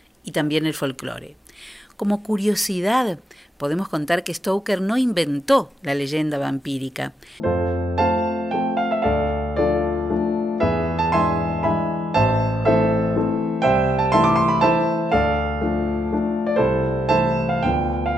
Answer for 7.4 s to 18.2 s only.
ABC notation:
X:1
M:3/4
L:1/16
Q:1/4=118
K:Am
V:1 name="Grand piano"
[FAc]4 [cfa]4 g2 f e | [Adf]4 [FAd]8 | [^GBe]3 a [e^gc']4 [egb]4 | [cea]4 [Ace]8 |
[ceg]3 a [eac'] d' c' b [cea]4 | [Adf]8- [Adf]3 d | [EAc]4 [cea]3 f g3 f |]
V:2 name="Grand piano"
F,,4 [F,A,C]4 [F,A,C]4 | D,,4 [F,A,D]4 [F,A,D]4 | E,,4 [E,^G,D]4 [E,G,D]4 | A,,,4 [E,A,C]4 [E,A,C]4 |
C,,4 [E,A,E]4 [E,A,E]4 | D,,4 [F,A,D]4 [F,A,D]4 | C,,4 [E,A,E]4 [D,,F,B,D]4 |]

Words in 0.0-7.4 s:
y también el folclore. Como curiosidad, podemos contar que Stoker no inventó la leyenda vampírica,